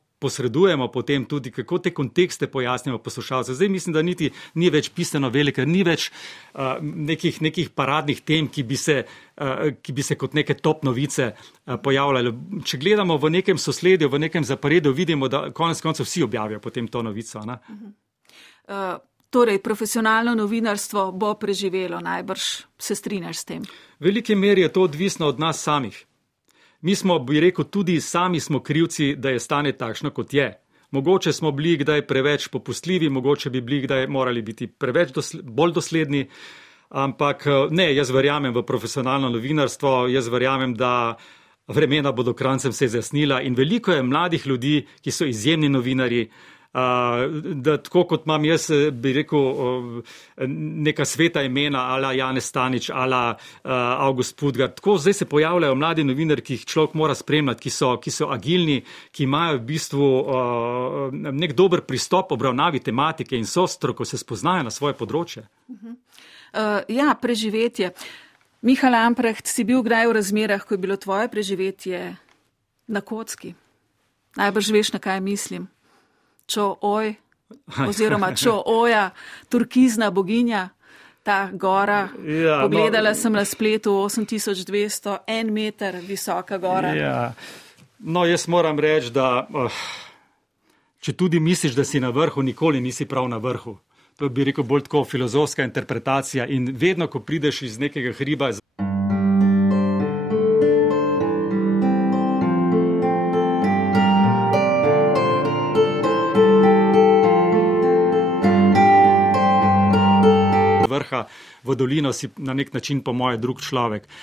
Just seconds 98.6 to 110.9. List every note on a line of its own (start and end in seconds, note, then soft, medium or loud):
98.79 100.00 G2 medium
99.10 100.00 G3 soft
99.41 99.97 D4 soft
99.71 99.97 C5 soft
100.00 101.20 D3 medium
100.30 101.16 A3 soft
100.61 101.17 D4 soft
100.90 101.17 C5 soft
101.20 102.37 E3 medium
101.51 102.41 G3 soft
101.82 103.01 C4 soft
102.12 102.38 C5 soft
102.41 103.59 F3 medium
102.72 103.59 A3 soft
103.02 103.63 C4 soft
103.33 103.63 A4 soft
103.62 104.23 G2 medium
103.62 104.54 G4 medium
103.93 104.84 G3 medium
103.93 104.53 A#4 medium
104.23 104.53 A#2 medium
104.53 104.84 C3 medium
104.53 105.14 D5 medium
104.83 106.03 D3 medium
104.83 106.01 F4 soft
105.15 105.44 C5 medium
105.45 105.74 A#4 medium
105.75 106.03 A4 medium
106.03 107.19 E3 medium
106.03 106.34 C5 medium
106.34 107.24 G3 medium
106.34 106.92 A4 medium
106.63 107.23 G4 medium
106.93 108.11 A4 medium
107.23 108.38 F3 medium
107.23 108.39 F4 soft
107.52 108.38 A3 medium
107.82 108.42 C4 soft
108.12 108.42 A4 soft
108.42 109.60 G2 medium
108.42 108.71 G3 medium
108.42 109.02 D4 soft
108.42 108.72 F4 loud
108.72 109.89 G3 medium
108.72 109.61 G4 medium
109.04 109.59 D4 soft
109.34 109.92 C5 loud
109.62 110.80 G2 medium
109.62 110.51 G4 soft
109.90 110.80 G3 soft
109.90 110.21 A#4 medium
110.23 110.81 A4 medium
110.52 110.81 G4 medium
110.80 110.86 F3 medium